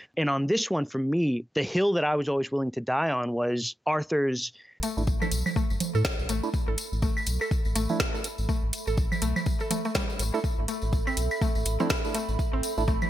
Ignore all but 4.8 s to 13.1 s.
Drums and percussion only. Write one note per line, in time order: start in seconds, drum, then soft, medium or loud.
4.83 closed hi-hat medium
4.83 tambourine medium
4.98 tambourine soft
5.07 kick loud
5.07 tambourine medium
5.22 tambourine soft
5.22 low conga medium
5.22 claves medium
5.31 closed hi-hat medium
5.31 tambourine loud
5.46 tambourine soft
5.46 low conga medium
5.46 claves medium
5.56 kick loud
5.56 tambourine medium
5.70 tambourine soft
5.80 closed hi-hat medium
5.80 tambourine medium
5.80 low conga medium
5.95 tambourine soft
6.05 kick loud
6.05 snare loud
6.05 closed hi-hat soft
6.05 tambourine medium
6.19 tambourine soft
6.29 closed hi-hat medium
6.29 tambourine loud
6.43 tambourine soft
6.54 kick loud
6.54 tambourine medium
6.78 closed hi-hat medium
6.78 tambourine medium
6.93 tambourine soft
7.02 kick loud
7.02 tambourine medium
7.17 tambourine soft
7.17 claves medium
7.26 closed hi-hat medium
7.26 tambourine loud
7.41 tambourine soft
7.41 claves medium
7.51 kick loud
7.51 tambourine medium
7.65 tambourine soft
7.76 closed hi-hat medium
7.76 tambourine medium
7.89 tambourine soft
7.89 low conga medium
8.00 kick loud
8.00 snare loud
8.00 closed hi-hat soft
8.00 tambourine medium
8.15 tambourine soft
8.24 closed hi-hat loud
8.24 tambourine medium
8.38 tambourine soft
8.49 kick loud
8.49 tambourine medium
8.73 closed hi-hat medium
8.73 tambourine medium
8.87 tambourine soft
8.97 kick loud
8.97 tambourine medium
9.12 tambourine soft
9.12 low conga medium
9.12 claves medium
9.22 closed hi-hat medium
9.22 tambourine loud
9.36 tambourine soft
9.36 low conga medium
9.36 claves medium
9.46 kick loud
9.46 tambourine medium
9.60 tambourine soft
9.71 closed hi-hat medium
9.71 tambourine medium
9.71 low conga medium
9.85 tambourine soft
9.95 kick loud
9.95 snare loud
9.95 closed hi-hat soft
9.95 tambourine medium
10.10 tambourine soft
10.19 closed hi-hat medium
10.19 tambourine loud
10.34 tambourine soft
10.44 kick loud
10.44 tambourine medium
10.68 closed hi-hat medium
10.68 tambourine medium
10.82 tambourine soft
10.93 kick loud
10.93 tambourine soft
11.07 tambourine soft
11.07 claves medium
11.17 closed hi-hat medium
11.17 tambourine loud
11.31 tambourine soft
11.31 claves medium
11.41 kick loud
11.41 tambourine medium
11.55 tambourine soft
11.65 closed hi-hat medium
11.65 tambourine medium
11.80 tambourine soft
11.80 low conga medium
11.90 kick loud
11.90 snare loud
11.90 closed hi-hat soft
11.90 tambourine soft
12.05 tambourine soft
12.14 closed hi-hat medium
12.14 tambourine medium
12.29 tambourine soft
12.39 kick loud
12.39 tambourine soft
12.63 closed hi-hat medium
12.63 tambourine medium
12.78 tambourine soft
12.88 kick loud
12.88 tambourine soft
13.02 tambourine soft
13.02 low conga medium
13.02 claves medium